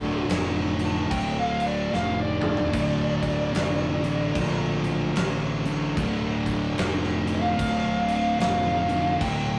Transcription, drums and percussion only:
0.29 snare, crash
0.79 crash
1.11 kick, crash
1.60 crash
1.94 snare
2.41 mid tom
2.57 floor tom
2.74 kick, crash
3.23 kick, crash
3.55 snare, crash
4.04 crash
4.35 kick, crash
4.84 crash
5.16 snare, crash
5.65 crash
5.97 kick, crash
6.46 kick, crash
6.78 snare, crash
7.04 snare
7.27 crash
7.59 kick, crash
8.08 crash
8.40 snare, crash
8.89 crash
9.21 kick, crash

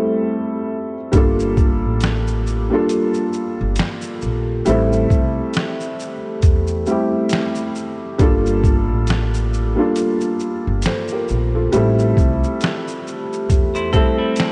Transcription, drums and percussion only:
1.13 kick, closed hi-hat, shaker
1.39 shaker
1.57 kick, shaker
2.01 snare, closed hi-hat, shaker
2.27 shaker
2.47 shaker
2.89 closed hi-hat, shaker
3.14 shaker
3.33 shaker
3.76 snare, closed hi-hat, shaker
4.01 shaker
4.22 shaker
4.66 closed hi-hat, shaker
4.92 shaker
5.10 kick, shaker
5.54 snare, closed hi-hat, shaker
5.81 shaker
6.00 shaker
6.42 kick, closed hi-hat, shaker
6.67 shaker
6.86 shaker
7.29 snare, closed hi-hat, shaker
7.55 shaker
7.75 shaker
8.19 kick, closed hi-hat, shaker
8.46 shaker
8.64 kick, shaker
9.07 snare, closed hi-hat, shaker
9.34 shaker
9.53 shaker
9.96 closed hi-hat, shaker
10.21 shaker
10.40 shaker
10.82 snare, closed hi-hat, shaker
11.08 shaker
11.28 shaker
11.73 closed hi-hat, shaker
11.99 shaker
12.17 kick, shaker
12.44 shaker
12.61 snare, closed hi-hat, shaker
12.88 shaker
13.07 shaker
13.33 shaker
13.50 kick, closed hi-hat, shaker
13.75 shaker
13.93 kick, shaker
14.36 snare, closed hi-hat, shaker

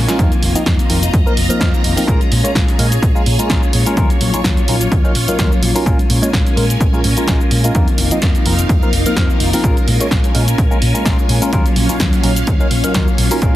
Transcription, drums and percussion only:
0.09 snare, closed hi-hat, shaker, maracas
0.19 kick, closed hi-hat, shaker
0.32 closed hi-hat, shaker
0.43 open hi-hat
0.55 closed hi-hat, shaker
0.66 kick, snare, closed hi-hat, shaker
0.79 closed hi-hat, shaker
0.90 open hi-hat
1.03 closed hi-hat, shaker
1.14 kick, closed hi-hat, shaker
1.27 shaker
1.37 open hi-hat
1.50 closed hi-hat, shaker
1.61 kick, snare, closed hi-hat, shaker
1.74 shaker
1.84 open hi-hat
1.97 open hi-hat, shaker
2.08 kick, closed hi-hat, shaker
2.21 closed hi-hat, shaker
2.32 open hi-hat
2.45 closed hi-hat, shaker
2.55 kick, snare, closed hi-hat, shaker
2.68 closed hi-hat, shaker
2.79 open hi-hat
2.92 closed hi-hat, shaker
3.03 kick, closed hi-hat, shaker
3.16 shaker
3.26 open hi-hat
3.39 closed hi-hat, shaker
3.50 kick, snare, closed hi-hat, shaker
3.63 shaker
3.73 open hi-hat
3.86 closed hi-hat, shaker
3.97 kick, closed hi-hat, shaker
4.10 closed hi-hat, shaker
4.21 open hi-hat
4.34 closed hi-hat, shaker
4.44 kick, snare, closed hi-hat, shaker
4.57 closed hi-hat, shaker
4.68 open hi-hat
4.81 closed hi-hat, shaker
4.92 kick, closed hi-hat, shaker
5.05 shaker
5.15 open hi-hat
5.28 closed hi-hat, shaker
5.39 kick, snare, closed hi-hat, shaker
5.52 shaker
5.63 open hi-hat
5.76 open hi-hat, shaker
5.86 kick, closed hi-hat, shaker
5.99 closed hi-hat, shaker
6.10 open hi-hat
6.23 closed hi-hat, shaker
6.33 kick, snare, closed hi-hat, shaker
6.47 closed hi-hat, shaker
6.57 open hi-hat
6.70 closed hi-hat, shaker
6.81 kick, closed hi-hat, shaker
6.94 shaker
7.04 open hi-hat
7.17 closed hi-hat, shaker
7.28 kick, snare, closed hi-hat, shaker
7.41 shaker
7.51 open hi-hat
7.64 closed hi-hat, shaker
7.75 kick, closed hi-hat, shaker
7.88 closed hi-hat, shaker
7.98 open hi-hat
8.11 closed hi-hat, shaker
8.22 kick, snare, closed hi-hat, shaker
8.35 closed hi-hat, shaker
8.46 open hi-hat
8.59 closed hi-hat, shaker
8.69 kick, closed hi-hat, shaker
8.83 shaker
8.93 open hi-hat
9.06 closed hi-hat, shaker
9.17 kick, snare, closed hi-hat, shaker
9.30 shaker
9.40 open hi-hat
9.53 open hi-hat, shaker
9.64 kick, closed hi-hat, shaker
9.77 closed hi-hat, shaker
9.88 open hi-hat
10.01 closed hi-hat, shaker
10.11 kick, snare, closed hi-hat, shaker
10.24 closed hi-hat, shaker
10.35 open hi-hat
10.48 closed hi-hat, shaker
10.58 kick, closed hi-hat, shaker
10.71 shaker
10.82 open hi-hat
10.95 closed hi-hat, shaker
11.06 kick, snare, closed hi-hat, shaker
11.19 shaker
11.29 open hi-hat
11.42 closed hi-hat, shaker
11.53 kick, closed hi-hat, shaker
11.66 closed hi-hat, shaker
11.76 open hi-hat
11.89 closed hi-hat, shaker
12.00 kick, snare, closed hi-hat, shaker
12.13 closed hi-hat, shaker
12.24 open hi-hat
12.36 closed hi-hat, shaker
12.47 kick, closed hi-hat, shaker
12.61 shaker
12.71 open hi-hat
12.84 closed hi-hat, shaker
12.94 kick, snare, closed hi-hat, shaker
13.08 shaker
13.18 open hi-hat
13.31 open hi-hat, shaker
13.42 kick, closed hi-hat, shaker

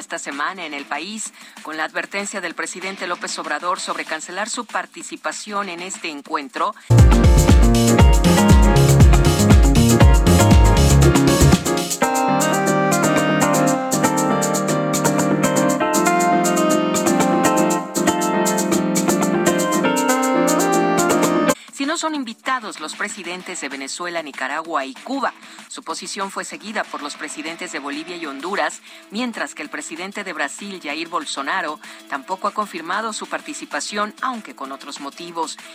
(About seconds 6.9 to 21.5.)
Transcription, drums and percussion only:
6.98 kick, closed hi-hat, shaker
7.12 snare, closed hi-hat, shaker
7.24 kick, cross-stick, open hi-hat
7.37 open hi-hat, low conga, shaker
7.49 kick, snare, closed hi-hat, shaker
7.63 closed hi-hat, shaker
7.75 open hi-hat
7.88 closed hi-hat, shaker
7.99 kick, closed hi-hat, shaker
8.13 closed hi-hat, shaker
8.24 open hi-hat, high conga
8.37 closed hi-hat, shaker
8.49 kick, snare, closed hi-hat, shaker
8.63 shaker
8.76 open hi-hat
8.89 cross-stick, closed hi-hat, shaker
9.00 kick, closed hi-hat, shaker
9.13 cross-stick, closed hi-hat, shaker
9.25 open hi-hat, low conga
9.39 closed hi-hat, shaker
9.51 kick, snare, closed hi-hat, shaker
9.63 closed hi-hat, shaker
9.75 open hi-hat, low conga
9.89 closed hi-hat, shaker
10.01 kick, closed hi-hat, shaker
10.14 closed hi-hat, shaker
10.26 open hi-hat, high conga
10.40 closed hi-hat, shaker
10.51 kick, snare, closed hi-hat, shaker
10.65 cross-stick, closed hi-hat, shaker
10.77 open hi-hat
10.90 cross-stick, closed hi-hat, shaker
11.02 closed hi-hat, shaker
11.15 snare, closed hi-hat, shaker
11.27 cross-stick, open hi-hat, high conga
11.40 open hi-hat, low conga, shaker
11.52 snare, closed hi-hat, shaker
11.66 closed hi-hat, shaker
11.77 open hi-hat
11.90 closed hi-hat, shaker
12.03 shaker
12.15 shaker
12.41 shaker
12.53 shaker
12.67 shaker
12.92 cross-stick, shaker
13.04 shaker
13.16 cross-stick, shaker
13.42 shaker
13.54 shaker
13.67 shaker
13.92 shaker
14.04 shaker
14.18 shaker
14.43 shaker
14.55 shaker
14.68 cross-stick, shaker
14.94 cross-stick, shaker
15.05 shaker
15.19 shaker
15.44 shaker
15.57 shaker
15.69 shaker
15.95 shaker
16.06 shaker
16.20 shaker
16.45 shaker
16.57 shaker
16.71 shaker
16.94 cross-stick, shaker
17.07 shaker
17.20 cross-stick, shaker
17.45 shaker
17.57 shaker
17.71 shaker
17.96 shaker
18.07 shaker
18.22 shaker
18.47 shaker
18.58 shaker
18.72 cross-stick, shaker
18.96 cross-stick, shaker
19.09 shaker
19.22 shaker
19.47 shaker
19.59 shaker
19.72 shaker
19.97 shaker
20.09 shaker
20.23 shaker
20.48 shaker
20.60 shaker
20.73 shaker
20.98 cross-stick, shaker
21.10 shaker
21.23 cross-stick, shaker
21.50 shaker

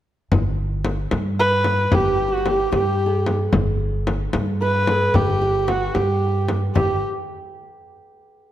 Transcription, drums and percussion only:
0.32 frame drum
0.85 frame drum
1.11 frame drum
1.64 frame drum
1.92 frame drum
2.46 frame drum
2.73 frame drum
3.26 frame drum
3.53 frame drum
4.07 frame drum
4.33 frame drum
4.87 frame drum
5.14 frame drum
5.68 frame drum
5.95 frame drum
6.49 frame drum
6.76 frame drum

